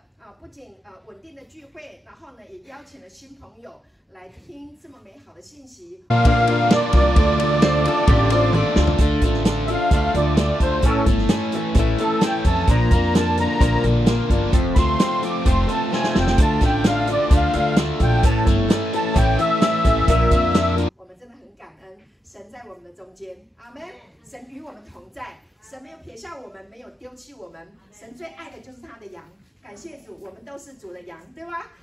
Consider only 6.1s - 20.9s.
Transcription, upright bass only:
6.10 6.72 A#2 medium
6.93 7.11 C2 medium
7.16 7.85 D2 medium
8.08 8.60 A1 loud
8.77 8.94 D2 medium
8.99 9.17 D2 medium
9.22 9.74 A1 medium
9.91 10.09 D2 medium
10.14 10.49 D2 medium
10.60 10.83 D2 medium
10.83 11.01 A1 medium
11.06 11.24 G1 medium
11.75 11.93 A1 loud
12.45 12.63 F2 medium
12.68 12.86 A#1 medium
12.91 13.44 F2 medium
13.60 13.78 A#1 medium
13.84 14.19 A#1 medium
14.30 14.53 G1 medium
14.53 14.71 F1 medium
14.76 14.94 D2 medium
15.46 15.64 F1 loud
16.16 16.34 F1 medium
16.38 16.56 D2 medium
16.61 17.14 A1 medium
17.31 17.49 D2 medium
17.55 17.90 D2 medium
18.00 18.24 A#1 medium
18.24 18.42 A1 medium
18.47 18.65 G1 medium
19.16 19.34 A1 loud
19.85 20.03 A1 medium
20.08 20.26 A#1 medium
20.31 20.84 F2 medium

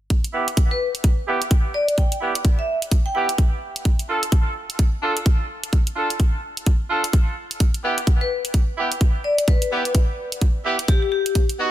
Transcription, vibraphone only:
0.71 0.83 B4 medium
1.74 1.90 D5 medium
1.98 2.13 G5 medium
2.59 2.70 E5 medium
3.06 3.12 G5 medium
3.15 3.24 G5 medium
8.21 8.33 B4 medium
9.24 9.40 D5 medium
9.48 9.95 B4 medium
10.88 10.97 G4 medium
11.02 11.08 G4 medium
11.12 11.41 G4 medium

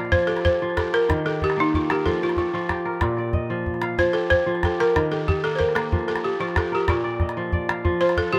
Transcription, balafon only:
0.12 0.28 C5 loud
0.27 0.44 A4 medium
0.45 0.78 C5 medium
0.77 0.93 A4 medium
0.94 1.23 A#4 medium
1.26 1.42 A4 medium
1.44 1.59 G4 medium
1.60 1.74 D#4 medium
1.75 1.91 F4 medium
1.91 2.07 G4 medium
2.06 2.22 A4 medium
2.23 2.37 F4 medium
2.38 2.54 F4 medium
2.55 3.15 F4 medium
3.99 4.15 C5 medium
4.13 4.31 A4 medium
4.30 4.64 C5 loud
4.65 4.79 A4 medium
4.80 5.13 A#4 medium
5.12 5.19 A4 medium
5.28 5.43 G4 medium
5.44 5.56 A4 medium
5.55 5.76 A#4 medium
5.55 5.60 C5 medium
5.75 6.07 A4 medium
6.08 6.25 A4 medium
6.24 6.41 G4 medium
6.41 6.57 F4 medium
6.58 6.74 A4 medium
6.75 6.90 G4 medium
6.90 7.50 F4 medium
8.01 8.18 C5 loud
8.18 8.34 A4 medium
8.33 8.39 G4 medium

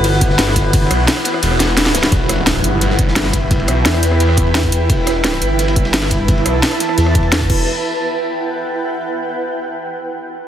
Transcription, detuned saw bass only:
0.91 1.07 B1 loud
1.43 2.11 E1 loud
2.12 2.63 E1 loud
2.64 2.97 G1 loud
2.99 3.15 G1 loud
3.16 3.67 G1 medium
3.68 3.84 B1 loud
3.86 4.71 E2 loud
4.72 4.88 E2 medium
4.90 5.40 E1 loud
5.42 5.75 G1 loud
5.76 5.92 G1 loud
5.94 6.44 G1 medium
6.46 6.62 B1 medium
6.98 7.49 E2 loud
7.50 7.66 E1 loud

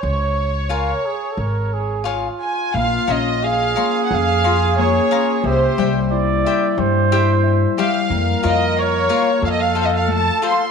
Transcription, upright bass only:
0.03 0.91 C#2 medium
1.37 2.27 G#1 medium
2.74 2.97 A#1 medium
3.08 3.74 A#1 medium
4.11 4.98 F2 medium
5.44 5.66 C2 medium
5.78 6.43 C2 medium
6.77 7.64 G2 medium
8.10 8.32 F2 medium
8.44 9.08 F2 medium
9.42 10.28 F2 medium

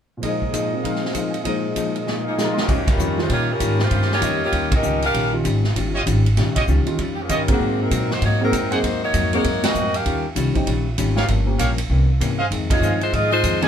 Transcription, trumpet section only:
0.22 1.43 F4 soft
0.22 1.43 G#4 soft
0.22 0.82 A#4 soft
0.22 1.43 D#5 medium
0.83 1.43 A#4 soft
0.83 1.45 C5 medium
0.83 1.45 F5 medium
1.44 2.67 F4 medium
1.44 2.68 G#4 medium
1.44 2.68 A#4 soft
1.44 2.66 D#5 medium
2.22 2.32 F5 soft
2.29 2.40 G#5 soft
2.37 2.51 A#5 soft
2.45 2.57 C6 soft
2.52 2.62 D#6 soft
2.60 2.71 F5 soft
2.68 3.53 F4 soft
2.68 3.53 G4 soft
2.68 3.53 C#5 soft
2.68 3.53 D#5 medium
4.21 4.68 F4 medium
4.21 4.68 G4 medium
4.21 4.68 C#5 medium
4.21 4.68 D#5 medium
5.95 6.03 F4 medium
5.95 6.03 G4 medium
5.95 6.03 C#5 medium
5.95 6.03 D#5 medium
6.56 6.64 F4 medium
6.56 6.64 G4 medium
6.56 6.64 C#5 medium
6.56 6.64 D#5 medium
7.29 7.42 F4 medium
7.29 7.42 G4 medium
7.29 7.42 C#5 medium
7.29 7.42 D#5 medium
8.71 8.79 G#4 medium
8.71 8.79 A#4 medium
8.71 8.79 C5 medium
8.71 8.79 F#5 medium
9.63 9.71 G#4 medium
9.63 9.71 A#4 medium
9.63 9.71 C5 medium
9.63 9.71 F#5 medium
11.16 11.24 G4 medium
11.16 11.24 A#4 medium
11.16 11.24 C#5 medium
11.16 11.24 F5 medium
11.59 11.72 G4 medium
11.59 11.72 A#4 medium
11.59 11.72 C#5 medium
11.59 11.72 F5 medium
12.39 12.47 G#4 medium
12.39 12.47 C5 medium
12.39 12.47 D#5 medium
12.39 12.47 F5 medium
12.81 12.94 G#4 medium
12.81 12.94 C5 medium
12.81 12.94 D#5 medium
12.81 12.94 F5 medium
13.62 13.68 A#4 medium
13.62 13.68 C5 medium
13.62 13.68 D5 medium
13.62 13.68 G#5 medium

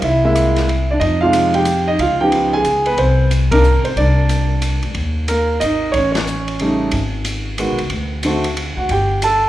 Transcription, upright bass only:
0.02 0.97 C2 medium
1.01 1.95 F2 medium
1.99 2.61 C#2 medium
2.64 2.95 C#2 medium
2.97 3.80 C2 medium
3.84 muted upright bass stroke soft
3.96 4.79 C2 medium
4.83 4.94 D2 medium
4.95 5.57 D#2 medium
5.61 5.92 G#1 medium
5.93 6.88 A1 medium
6.91 7.65 G#1 medium
7.68 7.79 B1 soft
7.80 7.89 C#2 medium
7.90 8.73 D2 medium
8.77 8.88 D2 medium
8.89 9.48 G1 medium

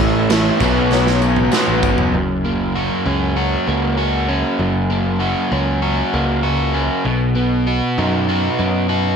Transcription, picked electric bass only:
0.00 0.49 A1 medium
0.61 1.47 B1 medium
1.68 1.82 A1 medium
1.83 1.97 G#1 medium
1.99 2.13 F#1 medium
2.13 2.88 F#1 medium
3.06 3.56 C#2 medium
3.67 4.42 C#2 medium
4.59 5.34 F#1 medium
5.52 6.02 C#2 medium
6.14 6.88 C#2 medium
7.05 7.80 B1 medium
7.98 8.47 F#2 medium
8.59 9.16 F#2 medium

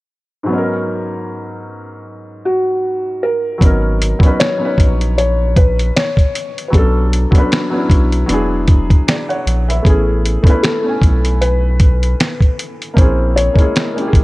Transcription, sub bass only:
3.61 4.14 G#1 loud
4.78 5.91 A#1 medium
6.74 7.26 B1 loud
7.90 8.24 B1 medium
8.29 8.96 E1 loud
9.46 9.80 A#1 medium
9.85 10.38 A1 loud
11.02 12.15 B1 medium
12.97 13.49 A#1 loud
14.14 14.23 A#1 medium

